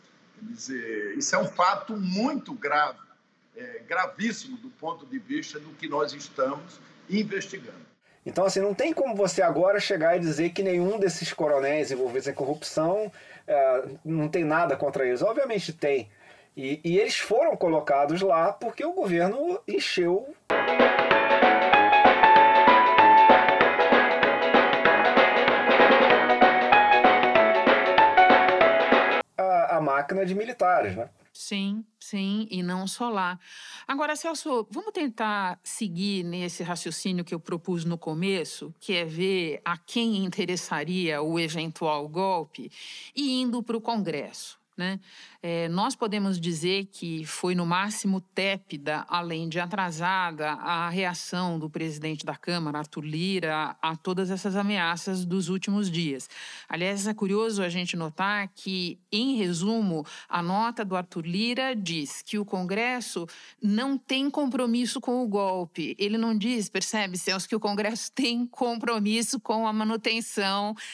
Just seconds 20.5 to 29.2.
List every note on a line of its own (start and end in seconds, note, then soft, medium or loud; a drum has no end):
20.50 20.66 B1 medium
20.50 20.67 G#3 medium
20.50 20.68 B3 medium
20.50 20.67 C#4 medium
20.50 20.66 G#4 medium
20.50 20.60 B4 medium
20.50 20.60 E5 medium
20.50 20.60 G#5 medium
20.67 20.79 B3 soft
20.67 20.79 C#4 medium
20.67 20.80 G#4 medium
20.67 20.75 B4 medium
20.67 20.75 E5 medium
20.67 20.75 G#5 loud
20.67 muted upright bass stroke medium
20.67 closed hi-hat medium
20.79 20.97 C#2 medium
20.79 20.98 E3 medium
20.79 20.99 G#3 medium
20.79 20.99 B3 medium
20.79 20.98 C#4 loud
20.79 20.97 G#4 medium
20.79 20.91 B4 loud
20.79 20.91 E5 loud
20.79 20.91 G#5 loud
20.79 snare loud
20.79 closed hi-hat medium
20.98 21.12 B3 soft
20.98 21.11 C#4 medium
20.98 21.11 G#4 medium
20.98 21.07 B4 medium
20.98 21.07 E5 medium
20.98 21.07 G#5 medium
20.98 muted upright bass stroke soft
20.98 kick medium
20.98 snare soft
20.98 closed hi-hat medium
21.10 21.30 A1 medium
21.10 21.30 A2 medium
21.10 21.30 E3 medium
21.10 21.30 F#3 medium
21.10 21.30 A3 medium
21.10 21.29 C#4 loud
21.10 21.28 A4 loud
21.10 21.22 C#5 loud
21.10 21.23 E5 loud
21.10 21.23 A5 loud
21.10 kick loud
21.10 closed hi-hat medium
21.29 21.42 F#3 soft
21.29 21.42 A3 soft
21.29 21.43 C#4 medium
21.29 21.42 A4 medium
21.29 21.37 C#5 loud
21.29 21.37 E5 medium
21.29 21.37 A5 loud
21.29 muted upright bass stroke medium
21.29 snare soft
21.29 closed hi-hat medium
21.41 21.61 A2 medium
21.41 21.62 E3 medium
21.41 21.62 F#3 medium
21.41 21.61 A3 medium
21.41 21.60 C#4 medium
21.41 21.59 A4 medium
21.41 21.53 C#5 medium
21.41 21.74 F#5 medium
21.41 21.54 A5 medium
21.41 snare loud
21.41 closed hi-hat medium
21.61 21.72 F#3 soft
21.61 21.73 A3 soft
21.61 21.74 C#4 soft
21.61 21.73 A4 medium
21.61 21.69 C#5 medium
21.61 21.69 E5 medium
21.61 21.69 A5 medium
21.61 muted upright bass stroke medium
21.61 snare soft
21.61 closed hi-hat medium
21.73 21.92 G#2 medium
21.73 21.92 F#3 medium
21.73 21.93 A3 medium
21.73 21.92 C#4 medium
21.73 21.91 A4 medium
21.73 21.85 C#5 medium
21.73 21.85 E5 medium
21.73 21.91 G#5 medium
21.73 21.85 A5 medium
21.73 kick loud
21.73 closed hi-hat medium
21.92 22.04 F#3 soft
21.92 22.04 A3 soft
21.92 22.05 C#4 medium
21.92 22.05 A4 medium
21.92 22.00 C#5 medium
21.92 22.00 E5 medium
21.92 22.04 G#5 medium
21.92 22.00 A5 medium
21.92 muted upright bass stroke medium
21.92 closed hi-hat medium
22.04 22.23 F#2 medium
22.04 22.24 A2 medium
22.04 22.24 E3 medium
22.04 22.24 F#3 medium
22.04 22.24 A3 medium
22.04 22.23 C#4 medium
22.04 22.22 A4 medium
22.04 22.16 C#5 loud
22.04 22.16 E5 medium
22.04 22.10 F#5 medium
22.04 22.16 A5 loud
22.04 snare loud
22.04 closed hi-hat medium
22.23 22.35 F#3 soft
22.23 22.36 A3 soft
22.23 22.36 C#4 medium
22.23 22.36 A4 medium
22.23 22.31 C#5 medium
22.23 22.31 E5 medium
22.23 22.31 A5 medium
22.23 22.64 A5 loud
22.23 muted upright bass stroke medium
22.23 kick medium
22.23 snare soft
22.23 closed hi-hat medium
22.35 22.55 E2 medium
22.35 22.55 A2 medium
22.35 22.55 E3 medium
22.35 22.55 F#3 medium
22.35 22.55 A3 medium
22.35 22.54 C#4 medium
22.35 22.53 A4 medium
22.35 22.47 C#5 medium
22.35 22.47 E5 medium
22.35 22.47 A5 loud
22.35 kick loud
22.35 closed hi-hat medium
22.54 22.66 F#3 soft
22.54 22.67 A3 soft
22.54 22.67 C#4 soft
22.54 22.67 A4 medium
22.54 22.62 C#5 medium
22.54 22.62 E5 medium
22.54 22.63 A5 loud
22.54 muted upright bass stroke medium
22.54 snare soft
22.54 closed hi-hat medium
22.67 22.86 A2 medium
22.67 22.86 E3 medium
22.67 22.87 F#3 medium
22.67 22.86 A3 medium
22.67 22.85 C#4 medium
22.67 22.84 A4 medium
22.67 22.79 C#5 medium
22.67 22.79 E5 medium
22.67 22.79 A5 medium
22.67 23.00 B5 loud
22.67 snare loud
22.67 closed hi-hat medium
22.85 22.96 F#3 soft
22.85 22.97 A3 soft
22.85 22.98 C#4 soft
22.85 22.98 A4 medium
22.85 22.93 C#5 medium
22.85 22.94 E5 medium
22.85 22.94 A5 medium
22.85 muted upright bass stroke medium
22.85 closed hi-hat medium
22.97 23.17 G#2 medium
22.97 23.17 F#3 medium
22.97 23.17 A3 medium
22.97 23.16 C#4 medium
22.97 23.15 A4 medium
22.97 23.09 C#5 medium
22.97 23.09 E5 medium
22.97 23.09 A5 medium
22.97 23.31 A5 loud
22.97 kick loud
22.97 closed hi-hat medium
23.15 23.29 F#3 soft
23.15 23.29 A3 soft
23.15 23.30 C#4 medium
23.15 23.29 A4 medium
23.15 23.24 C#5 medium
23.15 23.24 E5 medium
23.15 23.24 A5 medium
23.15 muted upright bass stroke medium
23.15 closed hi-hat medium
23.28 23.48 F#2 medium
23.28 23.48 A2 medium
23.28 23.49 E3 medium
23.28 23.49 F#3 medium
23.28 23.49 A3 medium
23.28 23.48 C#4 medium
23.28 23.47 A4 loud
23.28 23.40 C#5 loud
23.28 23.41 E5 medium
23.28 23.76 F#5 medium
23.28 23.41 A5 loud
23.28 snare loud
23.28 closed hi-hat medium
23.48 23.60 F#3 soft
23.48 23.61 A3 soft
23.48 23.60 C#4 medium
23.48 23.61 A4 medium
23.48 23.56 C#5 medium
23.48 23.56 E5 medium
23.48 23.56 A5 medium
23.48 muted upright bass stroke medium
23.48 kick medium
23.48 closed hi-hat medium
23.59 23.79 E2 medium
23.59 23.80 E3 medium
23.59 23.80 G#3 medium
23.59 23.80 B3 medium
23.59 23.80 C#4 medium
23.59 23.78 G#4 medium
23.59 23.72 B4 medium
23.59 23.72 E5 medium
23.59 23.72 G#5 loud
23.59 kick loud
23.59 snare soft
23.59 closed hi-hat medium
23.78 23.91 B3 soft
23.78 23.92 C#4 medium
23.78 23.92 G#4 medium
23.78 23.87 B4 loud
23.78 23.87 E5 loud
23.78 23.87 G#5 loud
23.78 muted upright bass stroke medium
23.78 snare soft
23.78 closed hi-hat medium
23.90 24.11 C#2 medium
23.90 24.11 E3 medium
23.90 24.11 G#3 medium
23.90 24.11 B3 medium
23.90 24.11 C#4 medium
23.90 24.09 G#4 loud
23.90 24.02 B4 medium
23.90 24.03 E5 medium
23.90 24.03 G#5 loud
23.90 snare loud
23.90 closed hi-hat medium
24.09 24.23 C#4 medium
24.09 24.23 G#4 medium
24.09 24.17 B4 medium
24.09 24.18 E5 medium
24.09 24.18 G#5 medium
24.09 muted upright bass stroke medium
24.09 closed hi-hat medium
24.13 24.22 B3 soft
24.21 24.41 B1 medium
24.21 24.41 G#3 medium
24.21 24.42 B3 medium
24.21 24.41 C#4 medium
24.21 24.40 G#4 medium
24.21 24.34 B4 medium
24.21 24.34 E5 medium
24.21 24.34 G#5 loud
24.21 kick loud
24.21 closed hi-hat medium
24.41 24.53 B3 soft
24.41 24.54 C#4 medium
24.41 24.54 G#4 medium
24.41 24.49 B4 medium
24.41 24.49 E5 medium
24.41 24.49 G#5 loud
24.41 muted upright bass stroke medium
24.41 closed hi-hat medium
24.53 24.72 A1 medium
24.53 24.73 E3 medium
24.53 24.73 G#3 medium
24.53 24.74 B3 loud
24.53 24.73 C#4 loud
24.53 24.71 G#4 loud
24.53 24.66 B4 loud
24.53 24.66 E5 loud
24.53 24.66 G#5 loud
24.53 snare loud
24.53 closed hi-hat medium
24.72 24.84 B3 soft
24.72 24.85 C#4 medium
24.72 24.85 G#4 medium
24.72 24.81 B4 medium
24.72 24.81 E5 medium
24.72 24.81 G#5 medium
24.72 muted upright bass stroke medium
24.72 kick medium
24.72 closed hi-hat medium
24.85 25.04 G#1 medium
24.85 25.04 E3 loud
24.85 25.05 G#3 medium
24.85 25.05 B3 medium
24.85 25.04 C#4 medium
24.85 25.02 G#4 loud
24.85 24.97 B4 loud
24.85 24.97 E5 loud
24.85 24.97 G#5 loud
24.85 kick loud
24.85 closed hi-hat medium
25.04 25.16 B3 soft
25.04 25.17 C#4 medium
25.04 25.17 G#4 medium
25.04 25.12 B4 loud
25.04 25.12 E5 loud
25.04 25.12 F#5 loud
25.04 muted upright bass stroke medium
25.04 snare soft
25.04 closed hi-hat medium
25.15 25.35 A1 medium
25.15 25.36 E3 medium
25.15 25.36 G#3 loud
25.15 25.36 B3 medium
25.15 25.36 C#4 medium
25.15 25.34 G#4 medium
25.15 25.27 B4 medium
25.15 25.28 E5 medium
25.15 25.28 G#5 loud
25.15 snare loud
25.15 closed hi-hat medium
25.35 25.47 B3 medium
25.35 25.48 C#4 medium
25.35 25.48 G#4 medium
25.35 25.43 B4 medium
25.35 25.43 E5 medium
25.35 25.43 G#5 medium
25.35 muted upright bass stroke soft
25.35 snare soft
25.35 closed hi-hat medium
25.47 25.67 B1 medium
25.47 25.67 G#3 medium
25.47 25.67 B3 medium
25.47 25.66 C#4 medium
25.47 25.65 G#4 medium
25.47 25.59 B4 medium
25.47 25.60 E5 medium
25.47 25.59 G#5 loud
25.47 kick loud
25.47 snare medium
25.66 25.78 B3 medium
25.66 25.79 C#4 medium
25.66 25.79 G#4 medium
25.66 25.74 B4 medium
25.66 25.74 E5 medium
25.66 25.74 G#5 loud
25.66 muted upright bass stroke medium
25.66 snare medium
25.78 25.98 C#2 medium
25.78 25.98 E3 medium
25.78 25.98 G#3 loud
25.78 25.99 B3 medium
25.78 25.99 C#4 loud
25.78 25.97 G#4 medium
25.78 25.91 B4 loud
25.78 25.91 E5 loud
25.78 25.91 G#5 loud
25.78 snare medium
25.90 snare loud
25.97 26.12 C#4 soft
25.97 26.11 G#4 medium
25.97 26.05 B4 medium
25.97 26.05 E5 medium
25.97 26.06 G#5 loud
25.97 muted upright bass stroke medium
25.97 snare medium
26.01 26.10 B3 medium
26.10 26.29 B1 medium
26.10 26.29 B2 medium
26.10 26.30 G#3 medium
26.10 26.30 B3 medium
26.10 26.29 D#4 medium
26.10 26.28 F#4 medium
26.10 26.22 B4 loud
26.10 26.22 D#5 loud
26.10 26.22 F#5 loud
26.10 kick loud
26.10 snare soft
26.10 closed hi-hat medium
26.29 26.41 B3 medium
26.29 26.42 D#4 medium
26.29 26.42 F#4 medium
26.29 26.37 B4 loud
26.29 26.37 D#5 loud
26.29 26.37 F#5 loud
26.29 muted upright bass stroke medium
26.29 closed hi-hat medium
26.41 26.60 D#2 medium
26.41 26.61 B2 medium
26.41 26.61 G#3 medium
26.41 26.61 B3 medium
26.41 26.61 D#4 medium
26.41 26.59 F#4 medium
26.41 26.53 B4 medium
26.41 26.53 D#5 medium
26.41 26.74 F#5 medium
26.41 26.53 F#5 medium
26.41 snare loud
26.41 closed hi-hat medium
26.60 26.73 B3 soft
26.60 26.74 D#4 soft
26.60 26.73 F#4 medium
26.60 26.68 B4 medium
26.60 26.69 D#5 medium
26.60 26.69 F#5 medium
26.60 muted upright bass stroke medium
26.60 snare soft
26.60 closed hi-hat medium
26.72 26.92 F#2 medium
26.72 26.92 G#3 medium
26.72 26.93 B3 medium
26.72 26.92 D#4 medium
26.72 26.91 F#4 medium
26.72 26.85 B4 medium
26.72 26.85 D#5 medium
26.72 26.85 F#5 medium
26.72 26.90 G#5 medium
26.72 kick loud
26.72 closed hi-hat medium
26.91 27.04 B3 soft
26.91 27.05 D#4 soft
26.91 27.04 F#4 medium
26.91 27.00 B4 medium
26.91 27.00 D#5 medium
26.91 27.00 F#5 medium
26.91 26.96 G#5 medium
26.91 muted upright bass stroke medium
26.91 closed hi-hat medium
27.04 27.22 G#2 medium
27.04 27.24 B2 medium
27.04 27.24 G#3 medium
27.04 27.24 B3 medium
27.04 27.23 D#4 medium
27.04 27.22 F#4 medium
27.04 27.16 B4 medium
27.04 27.16 D#5 medium
27.04 27.36 F#5 medium
27.04 27.16 F#5 loud
27.04 snare loud
27.04 closed hi-hat medium
27.23 27.35 B3 soft
27.23 27.36 D#4 medium
27.23 27.35 F#4 medium
27.23 27.31 B4 medium
27.23 27.31 D#5 medium
27.23 27.31 F#5 medium
27.23 muted upright bass stroke medium
27.23 kick medium
27.23 closed hi-hat medium
27.35 27.54 A2 medium
27.35 27.54 E3 medium
27.35 27.55 F#3 medium
27.35 27.54 A3 medium
27.35 27.53 C#4 medium
27.35 27.52 F#4 medium
27.35 27.47 C#5 loud
27.35 27.94 E5 medium
27.35 27.47 E5 medium
27.35 27.48 A5 loud
27.35 kick loud
27.35 closed hi-hat medium
27.53 27.66 F#3 soft
27.53 27.67 A3 soft
27.53 27.67 C#4 medium
27.53 27.66 F#4 medium
27.53 27.62 C#5 medium
27.53 27.63 E5 medium
27.53 27.63 A5 loud
27.53 muted upright bass stroke medium
27.53 closed hi-hat medium
27.67 27.86 A2 medium
27.67 27.86 C#3 medium
27.67 27.86 E3 medium
27.67 27.86 F#3 medium
27.67 27.87 A3 medium
27.67 27.86 C#4 medium
27.67 27.85 F#4 medium
27.67 27.79 C#5 medium
27.67 27.79 E5 medium
27.67 27.79 A5 medium
27.67 snare loud
27.67 closed hi-hat medium
27.86 27.97 F#3 soft
27.86 27.98 A3 medium
27.86 27.99 C#4 medium
27.86 27.98 F#4 medium
27.86 27.94 C#5 medium
27.86 27.94 E5 medium
27.86 27.94 A5 medium
27.86 muted upright bass stroke medium
27.86 closed hi-hat medium
27.98 28.17 G#2 medium
27.98 28.17 F#3 medium
27.98 28.17 A3 medium
27.98 28.17 C#4 medium
27.98 28.15 F#4 medium
27.98 28.10 C#5 medium
27.98 28.10 E5 medium
27.98 28.03 A5 loud
27.98 28.10 A5 medium
27.98 kick loud
27.98 closed hi-hat medium
28.16 28.29 F#3 soft
28.16 28.29 A3 soft
28.16 28.30 C#4 medium
28.16 28.29 F#4 medium
28.16 28.25 C#5 medium
28.16 28.25 E5 medium
28.16 28.62 F#5 loud
28.16 28.25 A5 medium
28.16 muted upright bass stroke medium
28.16 closed hi-hat medium
28.29 28.48 F#2 medium
28.29 28.48 A2 medium
28.29 28.49 E3 medium
28.29 28.49 F#3 medium
28.29 28.49 A3 medium
28.29 28.48 C#4 medium
28.29 28.47 F#4 medium
28.29 28.41 C#5 medium
28.29 28.41 E5 medium
28.29 28.42 A5 loud
28.29 snare loud
28.29 closed hi-hat medium
28.48 28.61 F#3 soft
28.48 28.61 A3 soft
28.48 28.61 C#4 medium
28.48 28.61 F#4 medium
28.48 28.56 C#5 medium
28.48 28.56 E5 medium
28.48 28.56 A5 medium
28.48 muted upright bass stroke medium
28.48 kick medium
28.48 closed hi-hat medium
28.61 28.79 E2 medium
28.61 28.80 E3 medium
28.61 28.80 G#3 medium
28.61 28.80 B3 medium
28.61 28.80 C#4 medium
28.61 28.78 G#4 medium
28.61 28.72 B4 medium
28.61 29.21 E5 medium
28.61 28.73 E5 medium
28.61 28.72 G#5 loud
28.61 kick loud
28.61 snare soft
28.61 closed hi-hat medium
28.79 28.91 B3 soft
28.79 28.92 C#4 soft
28.79 28.92 G#4 medium
28.79 28.87 B4 loud
28.79 28.87 E5 medium
28.79 28.88 G#5 loud
28.79 muted upright bass stroke medium
28.79 snare soft
28.79 closed hi-hat medium
28.91 29.10 C#2 medium
28.91 29.11 E3 medium
28.91 29.11 G#3 medium
28.91 29.11 B3 medium
28.91 29.10 C#4 medium
28.91 29.09 G#4 medium
28.91 29.04 B4 medium
28.91 29.04 E5 medium
28.91 29.04 G#5 medium
28.91 snare loud
28.91 closed hi-hat medium
29.10 29.21 B3 soft
29.10 29.21 C#4 soft
29.10 29.21 G#4 medium
29.10 29.19 B4 medium
29.10 29.19 E5 medium
29.10 29.19 G#5 medium
29.10 muted upright bass stroke soft
29.10 snare soft
29.10 closed hi-hat medium